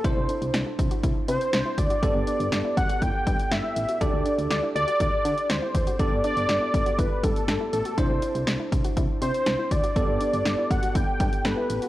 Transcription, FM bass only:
X:1
M:4/4
L:1/16
Q:1/4=121
K:G
V:1 name="FM bass" clef=bass
C,, C,, z C,, C,, z C,, z C,, z C, z C,, z D,, z | G,,, G,,, z G,,, G,,, z G,,, z G,,, z G,, z G,,, z A,,, z | D,, D,, z D,, D,, z D,, z D,, z D, z D,, z E,, z | G,,, G,,, z G,,, G,,, z G,,, z G,,, z G,, z G,,, z A,,, z |
C,, C,, z C,, C,, z C,, z C,, z C, z C,, z D,, z | G,,, G,,, z G,,, G,,, z G,,, z G,,, z G,, z G,,, z A,,, z |]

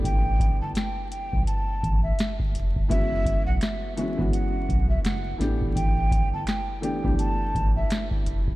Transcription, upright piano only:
X:1
M:4/4
L:1/16
Q:"Swing 16ths" 1/4=84
K:Amix
V:1 name="Upright piano"
z16 | [E,^G,B,CF]4- [E,G,B,CF] z [E,G,B,CF] [E,G,B,CF]6- [E,G,B,CF] [E,A,B,D=G]2- | [E,A,B,DG]4- [E,A,B,DG] z [E,A,B,DG] [E,A,B,DG]6- [E,A,B,DG] z2 |]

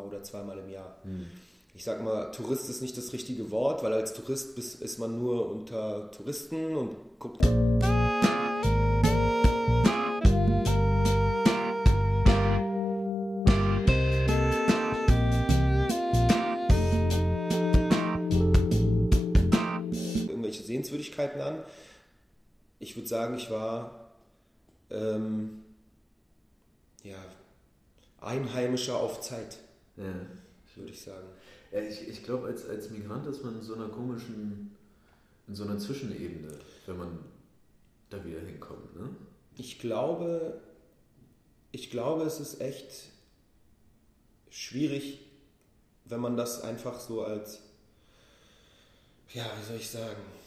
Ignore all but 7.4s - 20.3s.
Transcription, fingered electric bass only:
X:1
M:4/4
L:1/16
Q:"Swing 16ths" 1/4=74
K:Gphr
V:1 name="Fingered electric bass" clef=bass
B,,,4 z2 A,,,4 z B,,, z2 G,,,2 | G,,,4 z2 G,,,2 G,,,2 z4 G,,,2 | [K:Cdor] C,,4 z2 B,,,2 C,,2 z B,,, z2 F,,,2- | F,,,2 z4 F,,,2 A,,,2 z F,,, z4 |]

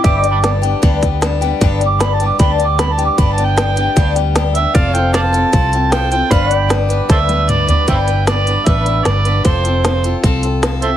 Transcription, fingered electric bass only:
X:1
M:4/4
L:1/8
Q:1/4=153
K:Gmix
V:1 name="Fingered electric bass" clef=bass
G,,,4 D,,4 | G,,,4 D,,4 | G,,,4 D,,4 | F,,,4 C,,4 |
G,,,4 D,,4 | G,,,4 A,,,2 G,,,2 | F,,,4 C,,4 |]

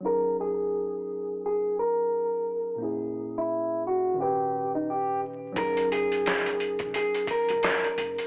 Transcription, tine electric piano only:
X:1
M:4/4
L:1/8
Q:"Swing 16ths" 1/4=87
K:F#
V:1 name="Tine electric piano"
[F,CDGA]8 | [A,,A,C=EG]4 [A,,D,C=GB]4 | [F,CDGA]8 |]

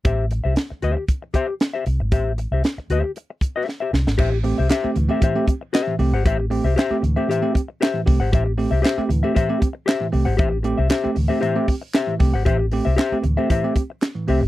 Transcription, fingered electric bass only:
X:1
M:4/4
L:1/16
Q:1/4=116
K:Am
V:1 name="Fingered electric bass" clef=bass
A,,,3 C,, z2 D,, z6 z C,, ^G,,, | A,,,3 C,, z2 D,, z6 z C,, ^G,,, | A,,,3 C,, z2 D,, z6 z C,, ^G,,, | A,,,3 C,, z2 D,, z6 z C,, ^G,,, |
A,,,3 C,, z2 D,, z6 z C,, ^G,,, | A,,,3 C,, z2 D,, z6 z C,, ^G,,, | A,,,3 C,, z2 D,, z6 z C,, ^G,,, |]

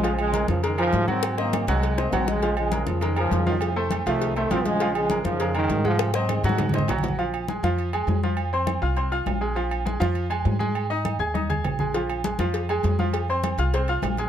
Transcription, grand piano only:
X:1
M:4/4
L:1/8
Q:1/4=202
K:Bbm
V:1 name="Grand piano"
[F,Ff]2 [A,AB]2 [A,AB] [A,AB]2 [G,Gg]- | [G,Gg] [Cce]2 [G,Gg]2 [Cce] [G,Gg]2 | [F,Ff]2 [A,AB]2 [A,AB] [A,AB]2 [F,Ff]- | [F,Ff] [=A,=Ac]2 [F,Ff]2 [A,Ac] [F,Ff]2 |
[F,Ff]2 [A,AB]2 [A,AB] [A,AB]2 [A,Ag]- | [A,Ag] [Cce]2 [G,Gg]2 [Cce] [G,Gg]2 | [F,Ff]2 [A,Aa] [F,Ff]2 [A,Aa]2 [F,Ff]- | [F,Ff] [Ccc']2 [Fff'] [Ccc'] [Fff']2 [A,Aa] |
[F,Ff]2 [A,Aa] [F,Ff]2 [A,Aa]2 [A,Aa]- | [A,Aa] [Eee']2 [Aaa'] [Eee'] [Aaa']2 [A,Aa] | [F,Ff]2 [A,Aa] [F,Ff]2 [A,Aa]2 [F,Ff]- | [F,Ff] [Ccc']2 [Fff'] [Ccc'] [Fff']2 [A,Aa] |]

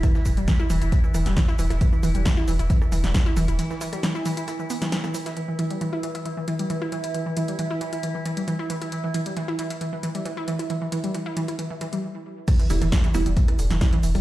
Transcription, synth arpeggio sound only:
X:1
M:4/4
L:1/16
Q:1/4=135
K:Em
V:1 name="Synth arpeggio sound" clef=bass
E, E, E, G, E, E E, E E, E, E, G, E, E E, E | E, E, E, G, E, E E, E E, E, E, G, E, E E, E | E, E, E, G, E, E E, E E, E, B, E, E, E, E, E, | E, E, E, G, E, E E, E E, E, E, G, E, E E, E |
E, E, E, G, E, E E, E E, E, E, G, E, E E, E | E, E, E, G, E, E E, E E, E, E, G, E, E E, E | E, E, E, G, E, E E, E E, E, E, G, z4 | E, E, D, E, E E, E, G, E, E, D, E, E E, E, G, |]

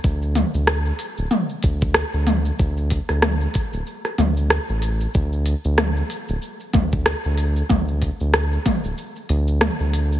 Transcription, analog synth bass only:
X:1
M:4/4
L:1/16
Q:"Swing 16ths" 1/4=94
K:none
V:1 name="Analog synth bass" clef=bass
D,,2 z D,,2 z2 D,,, z2 D,,2 z D,,2 z | D,,2 z D,,2 z2 D,,, z2 D,,2 z A,,,2 z | D,,2 z D,,2 z2 D,,, z2 D,,2 z D,,2 z | D,,2 z D,,2 z2 D,,, z2 D,,2 z D,,2 z |]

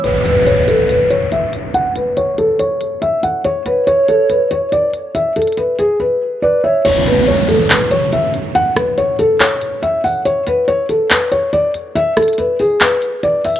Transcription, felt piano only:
X:1
M:4/4
L:1/8
Q:1/4=141
K:C#phr
V:1 name="Felt piano"
c B c A B c e z | f B c A c2 e f | c B c A B c d z | e A B G B2 d e |
c B c A B c e z | f B c A c2 e f | c B c A B c d z | e A B G B2 d e |]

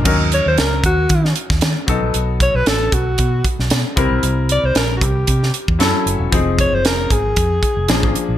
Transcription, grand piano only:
X:1
M:4/4
L:1/8
Q:"Swing 16ths" 1/4=115
K:Fphr
V:1 name="Grand piano"
[G,DEB]6- [G,DEB] [^F,=B,^D=A]- | [^F,=B,^D=A]6- [F,B,DA] [=G,C=E_B]- | [=G,C=EB]6 [_G,D_F=A]2 | [F,CEA]6 [F,B,=DA]2 |]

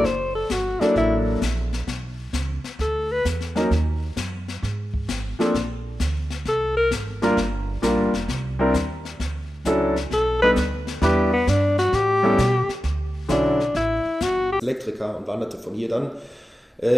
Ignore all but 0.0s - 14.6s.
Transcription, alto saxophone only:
X:1
M:4/4
L:1/8
Q:"Swing" 1/4=131
K:D
V:1 name="Alto saxophone"
=c A F D E z3 | z4 A B z2 | z8 | z4 A _B z2 |
z8 | z4 A B z2 | G B, D F G3 z | z2 D2 E2 F G |]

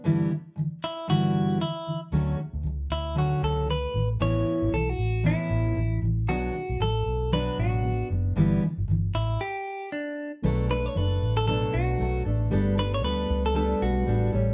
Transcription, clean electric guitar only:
X:1
M:4/4
L:1/16
Q:"Swing 16ths" 1/4=115
K:Glyd
V:1 name="Clean electric guitar"
z6 E2 F4 E3 z | z6 E2 F2 A2 B3 z | c4 A F3 E6 z2 | F4 A4 B2 F4 z2 |
z6 E2 G4 D3 z | z2 B c B3 A A2 F4 z2 | z2 B c B3 A A2 F4 z2 |]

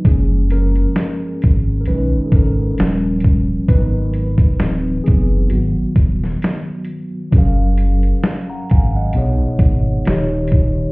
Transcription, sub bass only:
X:1
M:4/4
L:1/16
Q:"Swing 16ths" 1/4=66
K:F#
V:1 name="Sub bass" clef=bass
F,,,4 z2 G,,,2 B,,, G,,, G,,,2 D,,,4 | G,,,4 =D,,,2 F,,,2 G,,, ^D,,, D,,,2 z4 | F,,,4 z2 G,,,2 B,,, G,,, G,,,2 D,,,4 |]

